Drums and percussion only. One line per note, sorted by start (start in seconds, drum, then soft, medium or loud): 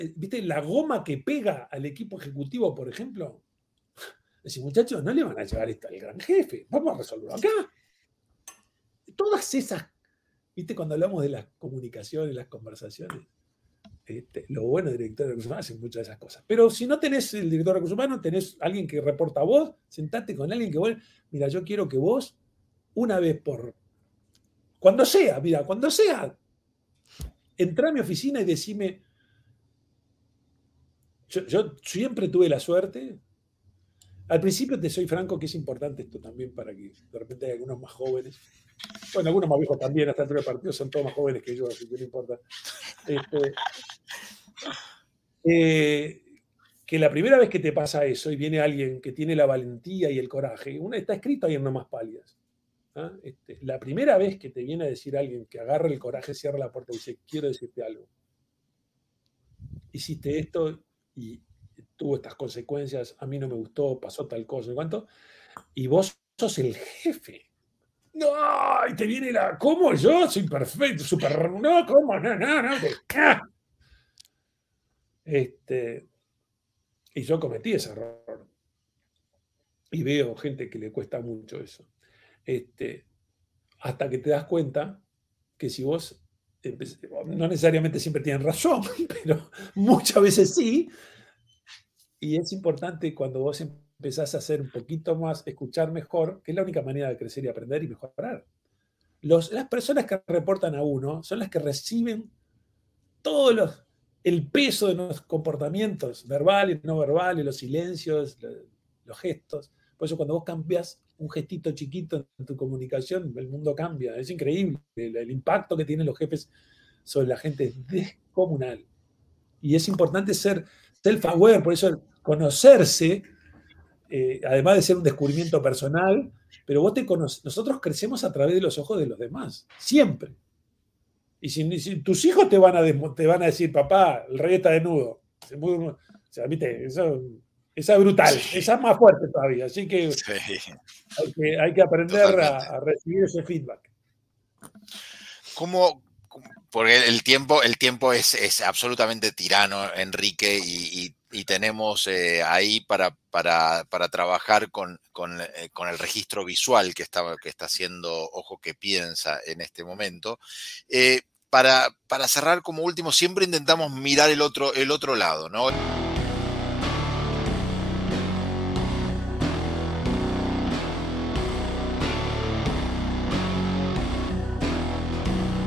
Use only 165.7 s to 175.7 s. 166.16 kick medium
166.16 open hi-hat medium
166.81 snare loud
166.81 open hi-hat medium
167.31 snare soft
167.46 kick loud
167.46 open hi-hat medium
168.11 snare loud
168.11 open hi-hat soft
168.76 kick loud
168.76 open hi-hat medium
169.40 snare loud
169.40 open hi-hat medium
170.06 kick loud
170.06 open hi-hat medium
170.71 snare loud
170.71 open hi-hat soft
171.36 kick loud
171.36 open hi-hat medium
172.00 snare loud
172.00 open hi-hat medium
172.66 kick loud
172.66 open hi-hat medium
173.31 snare medium
173.31 open hi-hat medium
173.96 kick loud
173.96 open hi-hat medium
174.60 snare loud
174.60 open hi-hat medium
175.11 snare soft
175.25 kick loud
175.25 open hi-hat medium